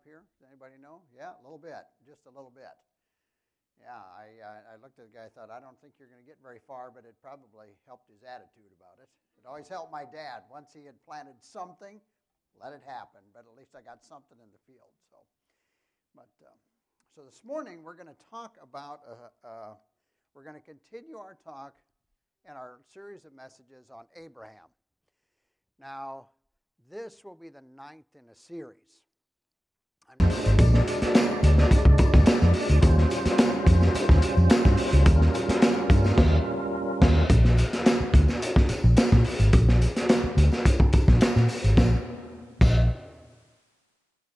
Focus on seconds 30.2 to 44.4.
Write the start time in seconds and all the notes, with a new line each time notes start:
Already playing: G#3 D4 C5
30.30 open hi-hat, tambourine
30.46 G#1, closed hi-hat, tambourine
30.59 A#1 D5, kick, closed hi-hat, tambourine
30.74 snare
30.87 closed hi-hat, tambourine
31.02 muted fingered electric bass stroke, snare, closed hi-hat
31.15 snare, closed hi-hat, tambourine
31.43 D2, closed hi-hat, tambourine
31.57 snare, tambourine
31.71 muted fingered electric bass stroke, kick, closed hi-hat, tambourine
31.85 C#2, kick
31.98 kick, closed hi-hat, tambourine
32.14 D2, kick, snare, tambourine
32.26 muted fingered electric bass stroke, snare, closed hi-hat, tambourine
32.41 F2, snare, tambourine
32.54 open hi-hat, tambourine
32.69 D2, closed hi-hat
32.81 D#2 G3 C#4 F4 C5, kick, closed hi-hat, tambourine
32.98 snare
33.10 closed hi-hat, tambourine
33.26 muted fingered electric bass stroke, snare, closed hi-hat
33.38 snare, closed hi-hat, tambourine
33.66 F2, kick, closed hi-hat, tambourine
33.81 snare, tambourine
33.94 muted fingered electric bass stroke, closed hi-hat, tambourine
34.09 D#2, kick, snare
34.22 closed hi-hat, tambourine
34.37 F2, tambourine
34.50 muted fingered electric bass stroke, snare, closed hi-hat, tambourine
34.65 G2, kick, snare, tambourine
34.77 open hi-hat, tambourine
34.93 C#2, closed hi-hat, tambourine
35.06 D#2 A#4, kick, closed hi-hat, tambourine
35.21 snare
35.34 closed hi-hat, tambourine
35.49 muted fingered electric bass stroke, snare, closed hi-hat
35.62 snare, closed hi-hat, tambourine
35.90 G2, kick, closed hi-hat, tambourine
36.04 snare, tambourine
36.18 D#2, kick, snare, crash
37.02 D#2, kick, snare, crash
37.30 A#1, kick, closed hi-hat, tambourine
37.45 snare
37.57 closed hi-hat, tambourine
37.73 snare, closed hi-hat
37.86 snare, closed hi-hat, tambourine
38.00 muted fingered electric bass stroke
38.14 D2, kick, closed hi-hat, tambourine
38.28 snare, tambourine
38.42 closed hi-hat, tambourine
38.56 kick, snare
38.69 muted fingered electric bass stroke, closed hi-hat, tambourine
38.84 A#1, tambourine
38.97 snare, closed hi-hat, tambourine
39.12 A#2, kick, snare
39.24 open hi-hat, tambourine
39.39 G#1, closed hi-hat, tambourine
39.53 A#1, kick, closed hi-hat, tambourine
39.69 snare
39.81 closed hi-hat, tambourine
39.96 snare, closed hi-hat
40.09 snare, closed hi-hat, tambourine
40.24 muted fingered electric bass stroke
40.37 D2, closed hi-hat, tambourine
40.52 snare, tambourine
40.65 kick, closed hi-hat, tambourine
40.80 kick
40.93 muted fingered electric bass stroke, kick, closed hi-hat, tambourine
41.08 A#1, kick, snare
41.21 snare, closed hi-hat, tambourine
41.36 A#2, snare, tambourine
41.49 open hi-hat, tambourine
41.64 G#1, closed hi-hat, tambourine
41.77 A#1, kick, snare, tambourine
42.61 A#1, kick, crash, tambourine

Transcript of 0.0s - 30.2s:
here? Does anybody know? Yeah, a little bit, just a little bit. Yeah, I, I looked at the guy. I thought, I don't think you're going to get very far, but it probably helped his attitude about it. It always helped my dad. Once he had planted something, let it happen. But at least I got something in the field. So, but um, so this morning we're going to talk about. Uh, uh, we're going to continue our talk and our series of messages on Abraham. Now, this will be the ninth in a series. I'm